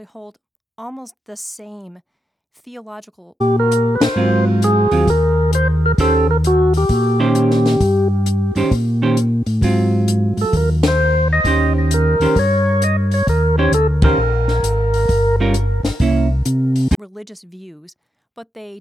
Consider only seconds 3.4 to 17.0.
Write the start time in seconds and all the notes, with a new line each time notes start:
Already playing: A#2 G4
3.60 A#4
3.72 closed hi-hat
3.95 B4
4.00 A#2 C5, snare, ride
4.16 G#2 F#3 C4 F4
4.62 G#4, closed hi-hat
4.91 D#2 F#3 C4 F4, open hi-hat
5.07 D#2 A#4, kick, open hi-hat
5.53 C5, closed hi-hat
5.86 A#4
5.98 D#2 D#3 C#4 G4 A4 C5, kick, open hi-hat
6.31 A#4
6.44 F#4, closed hi-hat
6.74 G4, open hi-hat
6.89 A#2, kick, open hi-hat
7.20 D#3 C#4 G4 C5
7.35 closed hi-hat
7.51 snare
7.66 snare, open hi-hat
7.81 G2, kick, open hi-hat
8.26 closed hi-hat
8.55 G2 D#3 C#4 G4 C5, open hi-hat
8.71 A#2, kick, open hi-hat
9.02 D#3 C#4 G4 C5
9.17 closed hi-hat
9.46 A2, open hi-hat
9.62 G#2 F#3 C4 F4, kick, open hi-hat
10.08 closed hi-hat
10.37 G#2, open hi-hat
10.41 A4
10.53 D#2 A#4, kick, open hi-hat
10.83 snare, ride
10.88 C5
11.33 D#5
11.44 D#2 D#3 C#4 G4 C5, kick, open hi-hat
11.91 A#4, closed hi-hat
12.20 D#2 D#3 C#4 G4 C5, open hi-hat
12.35 G2 C#5, kick, open hi-hat
12.82 D#5, closed hi-hat
13.11 C#5, open hi-hat
13.27 D#2 A#4, kick, open hi-hat
13.58 D#3 C#4 G4 C5 C#5
13.72 D2 A4, closed hi-hat
14.02 D#3 C#4 G4 A#4 C5, kick, ride
14.17 A#1
14.48 snare
14.63 G#1, closed hi-hat
14.94 open hi-hat
15.09 G1, kick, open hi-hat
15.40 G3 C#4 F4 A#4
15.54 closed hi-hat
15.83 G1, snare, open hi-hat
16.00 C2 A#3 C#4 E4, kick, open hi-hat
16.45 C3, closed hi-hat
16.76 open hi-hat
16.91 F2 F3 C4, kick, open hi-hat